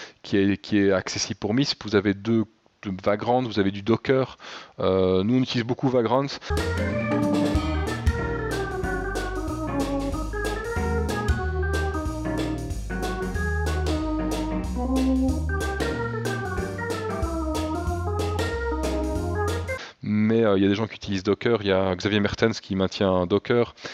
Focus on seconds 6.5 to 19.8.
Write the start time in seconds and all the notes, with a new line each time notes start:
6.57 F2 A#4, kick, snare, hi-hat pedal, ride
6.77 G#3 C4 D4 C5, ride
6.90 A#2 D5, high tom
7.00 high tom
7.11 D4 G#4, high tom
7.22 G#2, hi-hat pedal, mid tom
7.33 snare
7.41 D#3 G3 C#4 F4, snare
7.54 D#2 D#4, kick, crash
7.75 G4
7.86 A#2 A4, snare, closed hi-hat
8.06 A#4, kick, ride
8.18 A#1 D#3 G3 C#4 F4
8.39 A4
8.51 G4, snare, closed hi-hat
8.71 A#1 F#4, open hi-hat
8.82 G1 D#3 G3 C#4 F4 F#4, kick, open hi-hat
9.04 G4
9.15 F#4, snare, closed hi-hat
9.35 D#4, open hi-hat
9.47 A#1 D#4, kick, open hi-hat
9.67 D#3 G3 C#4 F4
9.79 G1, snare, closed hi-hat
9.99 snare, open hi-hat
10.12 G#1 D#4, kick, open hi-hat
10.33 G#4
10.44 snare, closed hi-hat
10.56 A4
10.64 G#1 A#4, open hi-hat
10.76 D#2 G#3 C4 F#4 A#4, kick, open hi-hat
10.98 A4
11.08 A#2 G#4, snare, closed hi-hat
11.28 F#4, kick, ride
11.41 D#2
11.63 G4
11.73 snare, closed hi-hat
11.93 D#2 D#4, open hi-hat
12.05 A#1 D#4, kick, open hi-hat
12.25 D#3 G3 C#4 F4
12.37 snare, closed hi-hat
12.58 open hi-hat
12.70 G#1, kick, open hi-hat
12.90 F#3 A#3 C4 F#4
13.02 snare, closed hi-hat
13.21 F#1 F#3 A#3 C4, open hi-hat
13.34 D#2 G#4, kick, open hi-hat
13.66 F#4, snare, closed hi-hat
13.86 D#4, snare, ride
13.99 G#1
14.19 F#3 A#3 C4
14.31 snare, closed hi-hat
14.51 F#3 A#3 C4
14.64 C2, kick, open hi-hat
14.76 B3
14.85 C4
14.96 snare, closed hi-hat
15.15 open hi-hat
15.28 D#2 D#4, kick, open hi-hat
15.49 G4
15.60 C#2, snare, closed hi-hat
15.80 D#3 G3 C#4 F4 A#4, snare, ride
15.92 A#2
16.13 A4
16.25 G4, snare, closed hi-hat
16.45 F#2 F#4, open hi-hat
16.57 G2 F3 A#3 D4 G4, kick, open hi-hat
16.78 A#4
16.90 A4, snare, closed hi-hat
17.09 G3 A#3 E4 G4, open hi-hat
17.22 C2 E4, kick, open hi-hat
17.42 D#4
17.54 E2, snare, closed hi-hat
17.74 F4, open hi-hat
17.87 F2, kick, open hi-hat
18.07 G#4
18.19 snare, closed hi-hat
18.39 A#4, snare, ride
18.51 C2
18.71 D#4
18.83 F3 C4 D#4 G#4, snare, closed hi-hat
19.03 open hi-hat
19.15 F2 F4, kick, open hi-hat
19.35 G#4
19.47 A#4, snare, closed hi-hat
19.67 F2 C5, open hi-hat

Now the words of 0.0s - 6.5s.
qui est, accessible pour MISP. Vous avez deux Vagrant, vous avez du Docker. Euh, nous, on utilise beaucoup Vagrant,